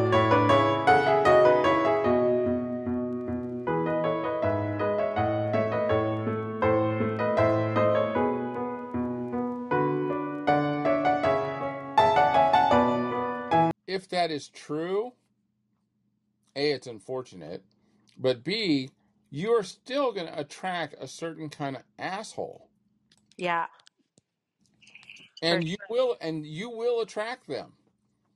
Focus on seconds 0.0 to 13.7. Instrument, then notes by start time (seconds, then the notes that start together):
grand piano
Already playing: A2 F#4 D5
0.12 A2 E4 C#5
0.31 D4 B4
0.49 C#3 E4 C#5
0.87 C#3 A4 F#5
1.06 G#4 E5
1.25 C#3 F#4 D#5
1.45 D#4 B4
1.64 C#3 E4 C#5
1.85 G#4 E5
2.04 B2 F#4 D#5
2.46 B2
2.86 B2
3.28 B2
3.67 E3 G#4 B4
3.86 B4 D#5
4.04 E4 A4 C#5
4.24 B4 D#5
4.42 G#2 B4 E5
4.79 G#3 B4 D#5
4.98 C#5 E5
5.16 A2 D#5 F#5
5.53 A3 C#5 E5
5.72 B4 D#5
5.89 A2 A4 C#5
6.27 A3
6.62 A2 A4 C5
7.00 A3
7.19 B4 D#5
7.37 A2 C5 E5
7.76 A3 C5 D#5
7.95 A4 C#5
8.15 B2 G#4 B4
8.55 B3
8.94 B2
9.33 B3
9.71 D3 F#4 B4
10.10 D4
10.47 D3 D5 F#5
10.85 D4 C#5 E5
11.05 D5 F#5
11.23 C#3 C#5 E5
11.61 C#4
11.98 C#3 E5 A5
12.16 D5 F#5
12.34 C#4 E5 G#5
12.53 F#5 A5
12.71 B2 B4 D5
13.11 B3
13.51 E3 E5 G#5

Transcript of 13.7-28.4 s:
if that is true, A, it's unfortunate, but B, you are still going to attract a certain kind of asshole. yeah, And you will and you will attract them